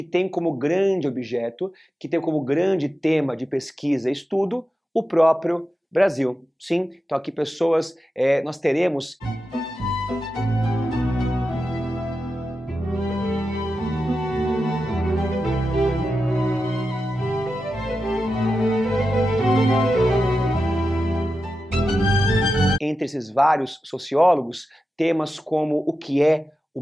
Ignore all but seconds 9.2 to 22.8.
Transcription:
<<
  \new Staff \with { instrumentName = "Violin section" } { \time 2/4 \key e \minor \tempo 4 = 107 fis''8 a''8 b''8. a''16 | fis''8 g''8 a''8 fis''8 | e''4 r4 | r8 b''4 b''8 |
b''8 b''4 b''8 | r8 b''8 b''8 b''8 | r8 b''8 c'''8 b''8 | b''8 b''8 c'''8 c'''8 |
b''8 b''8 b''8 b''8 | c'''4 b''4 | b''4. r8 | e'''16 fis'''16 g'''8 a'''16 g'''16 fis'''16 g'''16 | }
  \new Staff \with { instrumentName = "Violin section" } { \time 2/4 \key e \minor << { r8 dis''8 r8 e''8 | fis''4 fis''4 | e''4. r8 | r8 b''4 b''8 |
a''8 a''4 a''8 | r8 g''8 g''8 g''8 | r8 b''4 b''8 | b''8 b''8 a''8 a''8 |
fis''8 fis''8 g''8 g''8 | fis''4 fis''4 | g''4 g''8 a''8 | e''16 fis''16 g''8 a''16 g''16 fis''16 g''16 | } \\ { r8 b'8 r8 b'8 | a'8 g'8 fis'4 | g'4. r8 | r8 g''4 g''8 |
fis''8 fis''4 fis''8 | r8 g''8 e''8 e''8 | r8 fis''4 fis''8 | e''8 e''8 e''8 e''8 |
dis''8 dis''8 e''8 e''8 | fis''8 e''8 dis''4 | e''4 r4 | r2 | } >> }
  \new Staff \with { instrumentName = "Cello section" } { \time 2/4 \key e \minor a,4 g,4 | a,4 b,4 | e,4. r8 | e'16 fis'16 g'16 b'16 a'8. g'16 |
fis'2 | e'16 fis'16 g'16 b'16 a'8 g'16 e'16 | dis'4. r8 | g'8 b'16 d''16 c''16 b'16 g'16 a'16 |
fis'16 g'16 a'8 b'16 c''16 b'16 a'16 | fis'16 a'16 g'16 b'16 a'16 g'16 fis'16 dis'16 | e'4 r4 | e,16 fis,16 g,8 a,16 g,16 fis,16 g,16 | }
  \new Staff \with { instrumentName = "Viola section" } { \time 2/4 \key e \minor << { r8 fis'8 r8 g'8 | fis'8 e'8 dis'4 | e'4. r8 | g2 |
a8 b8 a4 | g4 e4 | fis4. r8 | r4 a4~ |
a2 | c'4 fis4 | g4. r8 | g'4 a'4 | } \\ { r8 b8 r8 b8 | c'4 b4 | b4. r8 | r2 |
r2 | r2 | r2 | r2 |
r2 | r2 | r2 | r2 | } >> }
  \new Staff \with { instrumentName = "Double bass section" } { \clef bass \time 2/4 \key e \minor a,,4 g,,4 | a,,4 b,,4 | e,,4. r8 | e,4 e,4 |
dis,4 dis,4 | e,4 c,4 | b,,4 b,,4 | g,,4 a,,4 |
a,,4 g,,4 | a,,4 b,,4 | e,4. r8 | e,,16 r16 g,,8 a,,16 r16 fis,,16 r16 | }
>>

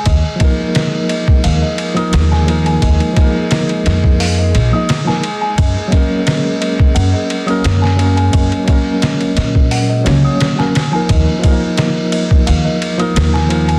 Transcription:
<<
  \new Staff \with { instrumentName = "Music box" } { \time 4/4 \key ees \minor \tempo 4 = 87 ees''16 r16 ees''16 r16 ees''8 ees''8 f''16 ees''16 r16 ees'''16 r16 aes''16 r16 aes''16 | ees''16 r16 ees''16 r16 ees''8 ees''8 f''16 ees''16 r16 ees'''16 r16 aes''16 r16 aes''16 | ees''16 r16 ees''16 r16 ees''8 ees''8 ges''16 ees''16 r16 ees'''16 r16 aes''16 r16 aes''16 | ees''16 r16 ees''16 r16 ees''8 ees''8 ges''16 ees''16 r16 ees'''16 r16 aes''16 r16 aes''16 |
ees''16 r16 ees''16 r16 ees''8 ees''8 f''16 ees''16 r16 ees'''16 r16 aes''16 r16 aes''16 | }
  \new Staff \with { instrumentName = "Synth drone" } { \time 4/4 \key ees \minor <aes aes'>1~ | <aes aes'>1~ | <aes aes'>1~ | <aes aes'>1~ |
<aes aes'>1 | }
  \new Staff \with { instrumentName = "Tine electric piano" } { \time 4/4 \key ees \minor r8 <f bes ees' bes'>2~ <f bes ees' bes'>16 <f bes ees' bes'>8. <f bes ees' bes'>8~ | <f bes ees' bes'>8 <f bes ees' bes'>2 r16 <f bes ees' ees''>16 r16 <f bes ees' bes'>16 r8 | r8 <ges bes des' bes'>2~ <ges bes des' bes'>16 <ges bes des' bes'>8. <ges bes des' bes'>8~ | <ges bes des' bes'>8 <ges bes des' bes'>2 <ges bes des' des''>8. <ges bes des' bes'>16 r16 <f bes ees' bes'>16~ |
<f bes ees' bes'>8 <f bes ees' bes'>2~ <f bes ees' bes'>16 <f bes ees' bes'>8. <f bes ees' bes'>8 | }
  \new Staff \with { instrumentName = "Upright bass" } { \clef bass \time 4/4 \key ees \minor ees,8 r4. ees,8 r8 ees,4 | ees,8 r4 f,4 bes,,8 r4 | ges,8 r4. ges,8 r8 ges,4 | ges,8 r4 bes,4 des,8 r4 |
ees,8 r4. ees,8 r8 ees,4 | }
  \new DrumStaff \with { instrumentName = "Drums" } \drummode { \time 4/4 <bd cymr>8 <bd cymr>8 <cymr sn>8 cymr16 bd16 cymr8 cymr16 cymr16 <cymr sn>16 sn16 cymr16 cymr16 | <bd cymr>16 cymr16 <bd cymr>8 <cymr sn>16 cymr16 <cymr sn>16 bd16 hho8 cymr8 <cymr sn>16 sn16 cymr8 | <bd cymr>8 <bd cymr>8 <cymr sn>8 cymr16 bd16 cymr8 cymr16 cymr16 <cymr sn>16 sn16 cymr16 cymr16 | <bd cymr>16 cymr16 <bd cymr>8 <cymr sn>16 cymr16 <cymr sn>16 bd16 hho8 <cymr sn>8 <cymr sn>16 sn16 <cymr sn>8 |
<bd cymr>8 <bd cymr>8 <cymr sn>8 cymr16 bd16 cymr8 cymr16 cymr16 <cymr sn>16 sn16 cymr16 cymr16 | }
>>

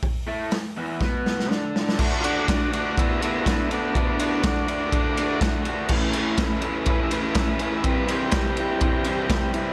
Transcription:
<<
  \new Staff \with { instrumentName = "Transistor combo organ" } { \time 4/4 \key d \lydian \tempo 4 = 123 r1 | r8 <d' f' fis'>8 <d' fis'>8 <d' fis'>8 <b e'>8 <b e'>8 <b e'>8 <b d'>8 | <b d'>8 <b d'>8 <cis' d'>2 r4 | r2 b'16 e''16 b'16 b'16 e''16 b'16 b'16 e''16 |
b'8 g'2. r8 | }
  \new Staff \with { instrumentName = "Overdriven electric guitar" } { \time 4/4 \key d \lydian r8 <a, a>8 r8 <e, e>8 <b, b>4 <d d'>4 | <d a d' fis'>8 <d a d' fis'>8 <d a d' fis'>8 <d a d' fis'>8 <d a d' fis'>8 <d a d' fis'>8 <d a d' fis'>8 <d a d' fis'>8 | <d a d' fis'>8 <d a d' fis'>8 <d a d' fis'>8 <d a d' fis'>8 <d a d' fis'>8 <d a d' fis'>8 <d a d' fis'>8 <d a d' fis'>8 | <a, e a cis' e'>8 <a, e a cis' e'>8 <a, e a cis' e'>8 <a, e a cis' e'>8 <a, e a cis' e'>8 <a, e a cis' e'>8 <a, e a cis' e'>8 <a, e a cis' e'>8 |
<c e g c' e'>8 <c e g c' e'>8 <c e g c' e'>8 <c e g c' e'>8 <c e g c' e'>8 <c e g c' e'>8 <c e g c' e'>8 <c e g c' e'>8 | }
  \new DrumStaff \with { instrumentName = "Drums" } \drummode { \time 4/4 <hho bd>4 <hho sn>4 <bd sn>8 sn16 sn16 sn8 sn16 sn16 | <cymc bd>8 cymr8 <bd cymr sn>8 cymr8 <bd cymr>8 cymr8 <bd cymr sn>8 cymr8 | <bd cymr>8 cymr8 <bd cymr sn>8 cymr8 <bd cymr>8 cymr8 <bd cymr sn>8 cymr8 | <cymc bd>8 cymr8 <bd cymr sn>8 cymr8 <bd cymr>8 cymr8 <bd cymr sn>8 cymr8 |
<bd cymr>8 cymr8 <bd cymr sn>8 cymr8 <bd cymr>8 cymr8 <bd cymr sn>8 cymr8 | }
>>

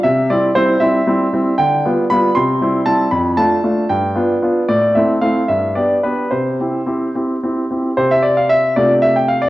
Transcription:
\new Staff \with { instrumentName = "Grand piano" } { \time 6/8 \key c \major \tempo 4. = 77 << { e''8 d''8 c''8 e''4. | g''4 b''8 c'''4 a''8 | b''8 a''4 g''4. | d''8 e''8 f''8 e''8 d''8 b'8 |
c''4. r4. | c''16 e''16 d''16 f''16 e''8 d''8 e''16 g''16 f''16 d''16 | } \\ { c8 <g c' e'>8 <g c' e'>8 <g c' e'>8 <g c' e'>8 <g c' e'>8 | d8 <g b f'>8 <g b f'>8 c8 <g c' e'>8 <g c' e'>8 | f,8 <a d' f'>8 <a d' f'>8 g,8 <b d' f'>8 <b d' f'>8 | a,8 <a c' e'>8 <a c' e'>8 g,8 <b d' g'>8 <b d' g'>8 |
c8 <c' e' g'>8 <c' e' g'>8 <c' e' g'>8 <c' e' g'>8 <c' e' g'>8 | <c c' g'>4. <c a d' f'>4. | } >> }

